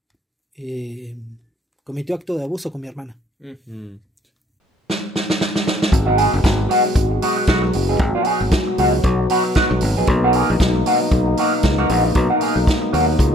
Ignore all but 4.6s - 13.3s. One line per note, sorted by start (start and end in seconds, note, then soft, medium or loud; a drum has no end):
4.90 snare medium
5.16 snare medium
5.30 snare medium
5.41 snare medium
5.56 snare medium
5.67 snare medium
5.82 snare medium
5.92 6.27 G#1 loud
5.92 13.34 B2 medium
5.92 7.98 G#3 medium
5.92 10.03 F#4 medium
5.92 muted clean electric guitar stroke soft
5.92 kick loud
5.92 closed hi-hat medium
6.06 6.16 F#3 medium
6.06 6.16 B3 medium
6.06 6.17 D#4 medium
6.06 6.18 F#4 medium
6.17 6.35 F#3 medium
6.17 6.32 B3 medium
6.17 6.32 D#4 medium
6.17 6.32 G#4 medium
6.17 open hi-hat medium
6.32 6.43 F#1 loud
6.32 muted clean electric guitar stroke soft
6.44 6.66 G#1 loud
6.44 kick loud
6.44 snare loud
6.44 closed hi-hat medium
6.59 muted clean electric guitar stroke soft
6.69 6.91 F#3 medium
6.69 6.85 B3 medium
6.69 6.85 D#4 medium
6.69 6.84 F#4 medium
6.69 open hi-hat medium
6.85 muted clean electric guitar stroke medium
6.95 7.18 G#1 medium
6.95 kick loud
6.95 closed hi-hat medium
7.11 muted clean electric guitar stroke soft
7.22 7.44 F#3 medium
7.22 7.38 B3 medium
7.22 7.37 D#4 medium
7.22 7.37 F#4 medium
7.22 open hi-hat medium
7.38 muted clean electric guitar stroke soft
7.47 7.70 B1 medium
7.47 7.70 F#3 medium
7.47 7.63 B3 medium
7.47 7.62 D#4 medium
7.47 7.62 F#4 medium
7.47 kick loud
7.47 snare loud
7.47 closed hi-hat medium
7.63 muted clean electric guitar stroke soft
7.73 7.97 F#1 medium
7.73 muted clean electric guitar stroke soft
7.73 open hi-hat medium
7.89 7.99 F#3 soft
7.89 8.00 B3 soft
7.89 8.00 D#4 medium
7.89 8.01 G#4 medium
7.99 8.12 G#1 loud
7.99 10.06 F#3 medium
7.99 muted clean electric guitar stroke soft
7.99 kick loud
7.99 closed hi-hat medium
8.15 8.25 F#3 medium
8.15 8.25 B3 medium
8.15 8.26 D#4 medium
8.15 8.26 F#4 medium
8.25 8.43 F#3 medium
8.25 8.41 B3 medium
8.25 8.40 D#4 medium
8.25 8.40 G#4 medium
8.25 open hi-hat medium
8.41 8.50 G#1 medium
8.41 muted clean electric guitar stroke soft
8.51 kick loud
8.51 snare loud
8.51 closed hi-hat medium
8.67 muted clean electric guitar stroke soft
8.78 9.00 C#2 medium
8.78 9.00 F#3 medium
8.78 8.93 B3 medium
8.78 8.93 D#4 medium
8.78 8.92 F#4 medium
8.78 open hi-hat medium
8.94 muted clean electric guitar stroke soft
9.04 9.26 B1 medium
9.04 kick loud
9.04 closed hi-hat medium
9.19 muted clean electric guitar stroke soft
9.30 9.51 F#3 medium
9.30 9.44 B3 medium
9.30 9.43 D#4 medium
9.30 9.43 F#4 medium
9.30 open hi-hat medium
9.44 muted clean electric guitar stroke soft
9.55 9.77 F#3 medium
9.55 9.70 B3 medium
9.55 9.69 D#4 medium
9.55 9.69 F#4 medium
9.55 kick loud
9.55 snare loud
9.55 closed hi-hat medium
9.70 9.80 B1 loud
9.70 muted clean electric guitar stroke soft
9.81 9.94 G#1 loud
9.81 muted clean electric guitar stroke soft
9.81 open hi-hat medium
9.97 10.06 A#1 medium
9.97 10.08 F#3 soft
9.97 10.09 B3 medium
9.97 10.08 D#4 medium
9.97 10.10 G#4 medium
10.07 10.42 B1 loud
10.07 13.34 A#3 medium
10.07 13.34 D#4 medium
10.07 muted clean electric guitar stroke soft
10.07 kick loud
10.07 closed hi-hat medium
10.24 10.34 F#3 medium
10.24 10.34 A#3 medium
10.24 10.35 D#4 medium
10.24 10.36 F#4 medium
10.33 10.52 F#3 medium
10.33 10.50 A#3 medium
10.33 10.50 D#4 medium
10.33 10.50 G#4 medium
10.33 open hi-hat medium
10.50 10.59 A#1 medium
10.50 muted clean electric guitar stroke medium
10.60 10.82 B1 medium
10.60 kick loud
10.60 snare loud
10.60 closed hi-hat medium
10.76 muted clean electric guitar stroke soft
10.86 11.07 F#3 medium
10.86 11.01 A#3 medium
10.86 11.00 D#4 medium
10.86 11.00 F#4 medium
10.86 open hi-hat medium
11.01 muted clean electric guitar stroke soft
11.11 11.34 B1 medium
11.11 kick loud
11.11 closed hi-hat medium
11.28 muted clean electric guitar stroke soft
11.37 11.59 F#3 medium
11.37 11.54 A#3 medium
11.37 11.53 D#4 medium
11.37 11.53 F#4 medium
11.37 open hi-hat medium
11.54 muted clean electric guitar stroke soft
11.63 11.86 C#2 medium
11.63 muted clean electric guitar stroke soft
11.63 kick medium
11.63 snare loud
11.63 closed hi-hat medium
11.78 11.90 F#3 medium
11.78 11.90 A#3 medium
11.78 11.91 D#4 medium
11.78 11.91 F#4 medium
11.89 12.11 A#1 medium
11.89 12.07 F#3 medium
11.89 12.04 A#3 medium
11.89 12.04 D#4 medium
11.89 12.04 F#4 medium
11.89 open hi-hat medium
12.05 muted clean electric guitar stroke soft
12.15 12.28 B1 loud
12.15 muted clean electric guitar stroke soft
12.15 kick loud
12.15 closed hi-hat medium
12.30 12.40 F#3 medium
12.30 12.41 A#3 medium
12.30 12.41 D#4 medium
12.30 12.42 F#4 medium
12.41 12.59 F#3 medium
12.41 12.56 A#3 medium
12.41 12.56 D#4 medium
12.41 12.56 G#4 medium
12.41 open hi-hat medium
12.56 12.65 B1 medium
12.56 muted clean electric guitar stroke soft
12.67 kick loud
12.67 snare medium
12.67 closed hi-hat medium
12.81 muted clean electric guitar stroke soft
12.93 13.15 D#2 medium
12.93 13.14 F#3 medium
12.93 13.07 A#3 medium
12.93 13.07 D#4 medium
12.93 13.06 F#4 medium
12.93 open hi-hat medium
13.07 muted clean electric guitar stroke soft
13.19 13.34 C#2 medium
13.19 kick loud
13.19 closed hi-hat medium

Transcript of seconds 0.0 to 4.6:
eh, cometió acto de abuso con mi hermana. Mm.